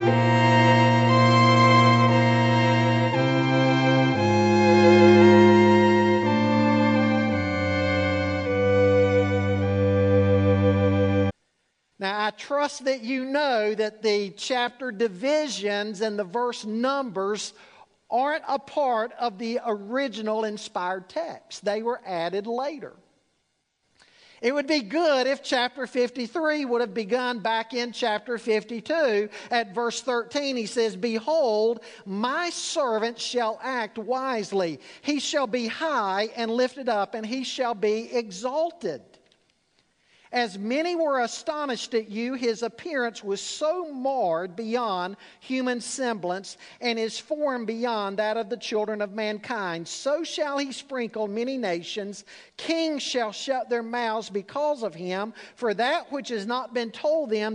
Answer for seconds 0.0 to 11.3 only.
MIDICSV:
0, 0, Header, 1, 5, 480
1, 0, Start_track
1, 0, Tempo, 1023891
1, 40, Time_signature, 4, 2, 24, 8
1, 2441, Tempo, 1054482
1, 3401, Tempo, 1149425
1, 5069, End_track
2, 0, Start_track
2, 0, Title_t, "Violin"
2, 0, Program_c, 0, 40
2, 33, Note_on_c, 0, 82, 126
2, 510, Note_on_c, 0, 84, 125
2, 517, Note_off_c, 0, 82, 0
2, 988, Note_off_c, 0, 84, 0
2, 990, Note_on_c, 0, 82, 117
2, 1478, Note_on_c, 0, 79, 109
2, 1485, Note_off_c, 0, 82, 0
2, 1960, Note_off_c, 0, 79, 0
2, 1962, Note_on_c, 0, 80, 119
2, 2445, Note_on_c, 0, 82, 107
2, 2452, Note_off_c, 0, 80, 0
2, 2918, Note_on_c, 0, 81, 89
2, 2925, Note_off_c, 0, 82, 0
2, 3236, Note_on_c, 0, 79, 88
2, 3243, Note_off_c, 0, 81, 0
2, 3401, Note_on_c, 0, 78, 85
2, 3407, Note_off_c, 0, 79, 0
2, 3874, Note_off_c, 0, 78, 0
2, 3877, Note_on_c, 0, 78, 88
2, 4363, Note_on_c, 0, 79, 69
2, 4370, Note_off_c, 0, 78, 0
2, 5069, Note_off_c, 0, 79, 0
2, 5069, End_track
3, 0, Start_track
3, 0, Title_t, "Violin"
3, 0, Program_c, 1, 40
3, 34, Note_on_c, 1, 72, 89
3, 507, Note_off_c, 1, 72, 0
3, 510, Note_on_c, 1, 72, 89
3, 983, Note_off_c, 1, 72, 0
3, 988, Note_on_c, 1, 72, 82
3, 1466, Note_off_c, 1, 72, 0
3, 1473, Note_on_c, 1, 72, 80
3, 1949, Note_off_c, 1, 72, 0
3, 1959, Note_on_c, 1, 72, 85
3, 2897, Note_off_c, 1, 72, 0
3, 2919, Note_on_c, 1, 72, 70
3, 3394, Note_off_c, 1, 72, 0
3, 3401, Note_on_c, 1, 72, 74
3, 3877, Note_on_c, 1, 71, 67
3, 3883, Note_off_c, 1, 72, 0
3, 4359, Note_off_c, 1, 71, 0
3, 4361, Note_on_c, 1, 71, 66
3, 5069, Note_off_c, 1, 71, 0
3, 5069, End_track
4, 0, Start_track
4, 0, Title_t, "Viola"
4, 0, Program_c, 2, 41
4, 0, Note_on_c, 2, 65, 72
4, 42, Note_on_c, 2, 64, 75
4, 49, Note_off_c, 2, 65, 0
4, 510, Note_off_c, 2, 64, 0
4, 513, Note_on_c, 2, 64, 83
4, 985, Note_off_c, 2, 64, 0
4, 996, Note_on_c, 2, 64, 79
4, 1470, Note_off_c, 2, 64, 0
4, 1480, Note_on_c, 2, 64, 73
4, 1953, Note_off_c, 2, 64, 0
4, 1964, Note_on_c, 2, 65, 80
4, 2899, Note_off_c, 2, 65, 0
4, 2922, Note_on_c, 2, 62, 76
4, 3395, Note_off_c, 2, 62, 0
4, 3406, Note_on_c, 2, 62, 63
4, 3869, Note_off_c, 2, 62, 0
4, 3880, Note_on_c, 2, 62, 62
4, 4351, Note_off_c, 2, 62, 0
4, 4359, Note_on_c, 2, 62, 71
4, 5069, Note_off_c, 2, 62, 0
4, 5069, End_track
5, 0, Start_track
5, 0, Title_t, "Cello"
5, 0, Program_c, 3, 42
5, 33, Note_on_c, 3, 46, 90
5, 1457, Note_off_c, 3, 46, 0
5, 1478, Note_on_c, 3, 48, 74
5, 1951, Note_off_c, 3, 48, 0
5, 1963, Note_on_c, 3, 44, 88
5, 2899, Note_off_c, 3, 44, 0
5, 2918, Note_on_c, 3, 45, 75
5, 3405, Note_on_c, 3, 42, 60
5, 3412, Note_off_c, 3, 45, 0
5, 3878, Note_on_c, 3, 43, 73
5, 3884, Note_off_c, 3, 42, 0
5, 5069, Note_off_c, 3, 43, 0
5, 5069, End_track
0, 0, End_of_file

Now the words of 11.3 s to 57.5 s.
Now, I trust that you know that the chapter divisions and the verse numbers aren't a part of the original inspired text, they were added later. It would be good if chapter 53 would have begun back in chapter 52. At verse 13, he says, Behold, my servant shall act wisely. He shall be high and lifted up, and he shall be exalted. As many were astonished at you, his appearance was so marred beyond human semblance, and his form beyond that of the children of mankind. So shall he sprinkle many nations. Kings shall shut their mouths because of him, for that which has not been told them